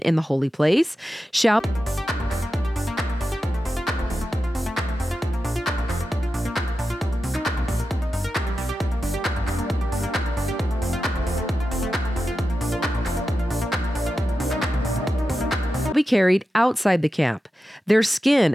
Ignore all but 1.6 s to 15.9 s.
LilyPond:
<<
  \new Staff \with { instrumentName = "Synth pluck" } { \time 4/4 \key g \minor \tempo 4 = 134 g16 bes16 d'16 g'16 d'16 bes16 g16 bes16 d'16 g'16 d'16 bes16 g16 bes16 d'16 g'16 | f16 a16 c'16 f'16 c'16 a16 f16 a16 c'16 f'16 c'16 a16 f16 a16 c'16 f'16 | f16 bes16 d'16 f'16 d'16 bes16 f16 bes16 d'16 f'16 d'16 bes16 f16 bes16 d'16 f'16 | g16 bes16 c'16 ees'16 c'16 bes16 g16 bes16 c'16 ees'16 ees'16 bes'16 g'16 g16 g16 g'16 |
g16 bes16 d'16 g'16 d'16 bes16 g16 bes16 g16 g'16 d'16 bes16 g16 bes16 d'16 g'16 | f16 a16 c'16 f'16 c'16 a16 f16 a16 f16 f'16 c'16 a16 f16 a16 c'16 f'16 | f16 bes16 d'16 f'16 d'16 bes16 f16 bes16 f16 f'16 d'16 bes16 f16 bes16 d'16 f'16 | g16 bes16 c'16 ees'16 c'16 bes16 g16 bes16 g16 ees'16 c'16 bes16 g16 bes16 c'16 ees'16 | }
  \new Staff \with { instrumentName = "Analog synth pad" } { \time 4/4 \key g \minor << { r1 | r1 | r1 | r1 |
<g d'>1 | <f c'>1 | <f d'>1 | <c g ees'>1 | } \\ { r1 | r1 | r1 | r1 |
bes1 | a1 | bes1~ | bes1 | } >> }
  \new Staff \with { instrumentName = "Analog synth bass" } { \clef bass \time 4/4 \key g \minor r8 g,,16 r8 g,,16 f,,16 r8. g,,16 r8. g,,16 r16 | r8 f,,16 r8 f,,16 ees,,16 r8. f,,16 r8. f,,16 r16 | r8 bes,,16 r8 bes,,16 f,,16 r8. bes,,16 r8. bes,,16 r16 | r8 c,16 r8 c,16 bes,,16 r8. g,,16 r8. c,16 r16 |
r8 g,,16 r8 g,,16 f,,16 r8. g,,16 r8. g,,16 r16 | r8 f,,16 r8 f,,16 ees,,16 r8. f,,16 r8. f,,16 r16 | r8 bes,,16 r8 bes,,16 f,,16 r8. bes,,16 r8. bes,,16 r16 | r8 c,16 r8 c,16 bes,,16 r8. c,16 r8. c,16 r16 | }
  \new DrumStaff \with { instrumentName = "Drums" } \drummode { \time 4/4 <hh bd>16 hh16 hho16 hh16 <hc hh bd>16 hh16 <hc hho>16 hh16 <hh bd>16 hh16 hho16 hh16 <hc hh bd>16 hh16 hho16 hh16 | <hh bd>16 hh16 hho16 hh16 <hc hh bd>16 hh16 hho16 hh16 <hh bd>16 hh16 hho16 hh16 <hc hh bd>16 hh16 hho16 hh16 | <hh bd>16 hh16 hho16 hh16 <hc hh bd>16 hh16 <hc hho>16 hh16 <hh bd>16 hh16 hho16 hh16 <hc hh bd>16 hh16 hho16 hh16 | <hh bd>16 hh16 hho16 <hc hh>16 <hc hh bd>16 hh16 <hho bd>16 hh16 <hh bd>16 hh16 hho16 hh16 <hc hh bd>16 hh16 hho16 hh16 |
<hh bd>16 hh16 hho16 hh16 <hc hh bd>16 hh16 <hc hho>16 hh16 <hh bd>16 hh16 hho16 hh16 <hc hh bd>16 hh16 hho16 hh16 | <hh bd>16 hh16 hho16 hh16 <hc hh bd>16 hh16 hho16 hh16 <hh bd>16 hh16 hho16 hh16 <hc hh bd>16 hh16 hho16 hh16 | <hh bd>16 hh16 hho16 hh16 <hc hh bd>16 hh16 <hc hho>16 hh16 <hh bd>16 hh16 hho16 hh16 <hc hh bd>16 hh16 hho16 hh16 | <hh bd>16 hh16 hho16 <hc hh>16 <hc hh bd>16 hh16 hho16 hh16 <hh bd>16 hh16 <hho bd>16 hh16 <hc hh bd>16 hh16 hho16 hh16 | }
>>